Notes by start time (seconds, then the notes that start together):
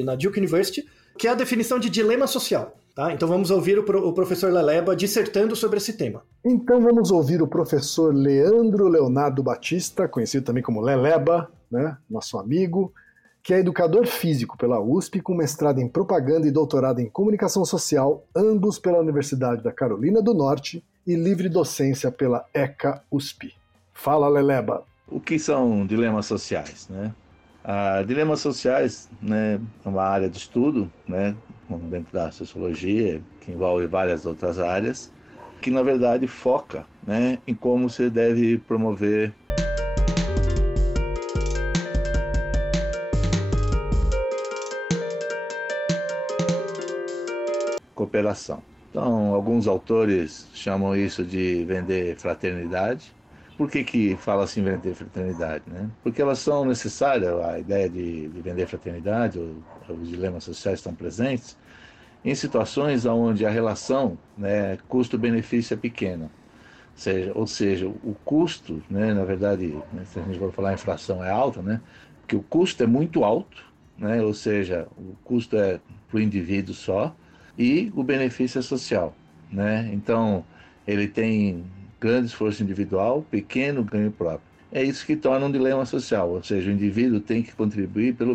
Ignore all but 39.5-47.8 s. Already playing: F1 G#4 A#4 D5
39.58 C5, snare, closed hi-hat
39.77 A#4, closed hi-hat
39.97 F1 G#4, kick, closed hi-hat
40.08 snare
40.17 snare, closed hi-hat
40.27 F2 G4
40.37 F2, kick, closed hi-hat
40.43 F4, closed hi-hat
40.50 closed hi-hat
40.56 F1 G4, kick, closed hi-hat
40.76 F1, kick, open hi-hat
40.95 G1 A#4, kick, closed hi-hat
41.16 G#4, closed hi-hat
41.22 closed hi-hat
41.29 closed hi-hat
41.35 G1 A#4, closed hi-hat
41.41 closed hi-hat
41.46 closed hi-hat
41.50 closed hi-hat
41.55 C5, closed hi-hat
41.75 snare, closed hi-hat
41.85 D5
41.95 G1, kick, closed hi-hat
42.05 C5, closed hi-hat
42.14 G1 A#4, kick, closed hi-hat
42.34 G1 C5, kick, closed hi-hat
42.54 G1 D5, kick, closed hi-hat
42.73 C5, snare, closed hi-hat
42.93 A#4, closed hi-hat
43.13 G2 G#4, kick, open hi-hat
43.24 snare
43.33 G4, snare, closed hi-hat
43.52 G2 G#4, kick, closed hi-hat
43.58 closed hi-hat
43.63 closed hi-hat
43.68 closed hi-hat
43.72 G1 A#4, kick, closed hi-hat
43.92 C2, kick, open hi-hat
44.03 kick
44.12 A#4 C5, closed hi-hat
44.31 G#4, closed hi-hat
44.38 closed hi-hat
44.45 closed hi-hat
44.51 A#4, closed hi-hat
44.56 closed hi-hat
44.62 closed hi-hat
44.66 closed hi-hat
44.71 C5, closed hi-hat
44.91 A#4, snare, closed hi-hat
45.01 D5
45.10 closed hi-hat
45.21 C5, closed hi-hat
45.30 A#4, closed hi-hat
45.50 C5, closed hi-hat
45.69 C5 D5, closed hi-hat
45.89 C5, snare, closed hi-hat
46.09 A#4, closed hi-hat
46.29 G#4, closed hi-hat
46.39 snare
46.49 snare, closed hi-hat
46.59 G4
46.68 closed hi-hat
46.75 F4, closed hi-hat
46.81 closed hi-hat
46.88 G4, closed hi-hat
47.08 open hi-hat
47.27 A#4 D5, closed hi-hat
47.47 G#4, closed hi-hat
47.54 closed hi-hat
47.60 closed hi-hat
47.67 A#4, closed hi-hat
47.72 closed hi-hat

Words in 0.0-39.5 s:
na Duke University, que é a definição de dilema social. Tá? Então vamos ouvir o, pro, o professor Leleba dissertando sobre esse tema. Então vamos ouvir o professor Leandro Leonardo Batista, conhecido também como Leleba, né? nosso amigo, que é educador físico pela USP, com mestrado em propaganda e doutorado em comunicação social, ambos pela Universidade da Carolina do Norte e livre docência pela ECA USP. Fala, Leleba. O que são dilemas sociais, né? Ah, dilemas sociais né, é uma área de estudo, né, dentro da sociologia, que envolve várias outras áreas, que na verdade foca né, em como se deve promover